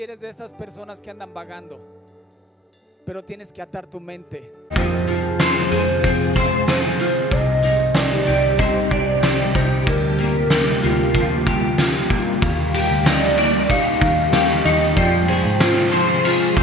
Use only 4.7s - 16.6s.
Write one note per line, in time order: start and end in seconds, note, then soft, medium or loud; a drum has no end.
4.70 4.82 A#3 medium
4.70 4.82 D#4 soft
4.70 4.82 G4 medium
4.76 5.68 F2 medium
4.76 7.29 C3 medium
4.76 7.29 F3 medium
4.76 7.31 F3 medium
4.76 7.29 G#3 medium
4.76 7.29 F4 medium
4.76 7.29 G#4 medium
4.76 6.64 C5 loud
4.76 kick medium
4.76 closed hi-hat medium
5.07 6.99 F4 medium
5.07 closed hi-hat soft
5.39 6.35 C5 medium
5.39 snare loud
5.39 closed hi-hat medium
5.72 6.02 F2 loud
5.72 6.67 G#4 medium
5.72 closed hi-hat soft
6.04 6.96 F2 medium
6.04 8.58 C4 medium
6.04 kick medium
6.04 closed hi-hat medium
6.36 8.91 C5 medium
6.36 kick medium
6.36 closed hi-hat soft
6.68 7.38 G#4 medium
6.68 7.33 C5 loud
6.68 snare medium
6.68 closed hi-hat medium
6.99 7.38 F4 soft
6.99 closed hi-hat soft
7.30 8.23 C2 medium
7.30 12.38 C3 medium
7.30 9.87 C3 medium
7.30 12.38 G3 medium
7.30 9.84 C4 medium
7.30 9.84 D#4 medium
7.30 12.38 G4 medium
7.30 7.96 D#5 loud
7.30 kick medium
7.30 closed hi-hat medium
7.62 9.54 D#4 soft
7.62 closed hi-hat soft
7.94 8.60 D5 loud
7.94 snare loud
7.94 closed hi-hat medium
8.26 8.88 C2 medium
8.26 9.22 G4 medium
8.26 closed hi-hat soft
8.59 9.93 C4 medium
8.59 8.93 D#5 loud
8.59 kick medium
8.59 closed hi-hat medium
8.91 9.52 C2 medium
8.91 12.41 D5 medium
8.91 9.57 D5 medium
8.91 kick medium
8.91 closed hi-hat soft
9.23 10.51 G4 medium
9.23 snare medium
9.23 closed hi-hat medium
9.55 9.86 C2 medium
9.55 9.93 D#4 soft
9.55 9.87 C5 medium
9.55 kick medium
9.55 closed hi-hat soft
9.87 10.79 D2 medium
9.87 13.09 D3 medium
9.87 12.39 A#3 medium
9.87 12.40 F4 medium
9.87 12.06 A#4 medium
9.87 kick loud
9.87 closed hi-hat medium
10.19 12.10 A#3 medium
10.19 closed hi-hat soft
10.50 11.46 G4 medium
10.50 snare loud
10.50 closed hi-hat medium
10.82 11.14 D2 medium
10.82 11.78 F4 medium
10.82 closed hi-hat soft
11.14 12.06 D2 medium
11.14 12.49 F3 medium
11.14 kick medium
11.14 closed hi-hat medium
11.46 12.74 G4 medium
11.46 kick medium
11.46 closed hi-hat soft
11.78 12.49 F4 soft
11.78 snare medium
11.78 closed hi-hat medium
12.10 15.32 A#3 soft
12.10 kick medium
12.10 closed hi-hat soft
12.42 12.88 D#2 medium
12.42 14.95 G3 medium
12.42 14.95 A#3 medium
12.42 14.95 D#4 medium
12.42 14.95 G4 medium
12.42 13.32 F5 medium
12.42 kick loud
12.42 ride medium
12.74 14.32 G4 medium
12.74 ride soft
12.91 13.98 D2 medium
13.06 13.68 D#4 medium
13.06 13.72 D5 medium
13.06 snare loud
13.06 ride medium
13.06 tambourine medium
13.38 14.02 D5 medium
13.38 ride soft
13.69 14.64 D#4 medium
13.69 14.66 F5 loud
13.69 kick medium
13.69 ride medium
14.02 14.62 D#2 loud
14.02 kick medium
14.02 ride soft
14.33 15.04 G4 medium
14.33 snare loud
14.33 ride medium
14.33 tambourine medium
14.65 14.96 D#2 medium
14.65 15.04 D#4 medium
14.65 14.98 D#5 loud
14.65 ride soft
14.95 15.43 F2 loud
14.95 16.63 C3 medium
14.95 16.63 F3 medium
14.95 16.63 G#3 medium
14.95 16.63 F4 medium
14.95 16.63 G#4 medium
14.95 15.31 D5 loud
14.95 15.87 G5 medium
14.95 kick medium
14.95 ride soft
15.28 16.63 G#4 medium
15.28 16.57 C5 medium
15.28 ride soft
15.45 16.53 G#2 medium
15.60 16.23 F4 medium
15.60 snare loud
15.60 ride soft
15.60 tambourine medium
15.92 16.56 C5 medium
15.92 ride soft
16.24 16.63 F4 medium
16.24 ride medium
16.57 16.63 F2 medium
16.57 16.63 C5 medium
16.57 kick loud
16.57 ride soft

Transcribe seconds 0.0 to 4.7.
eres de esas personas que andan vagando, pero tienes que atar tu mente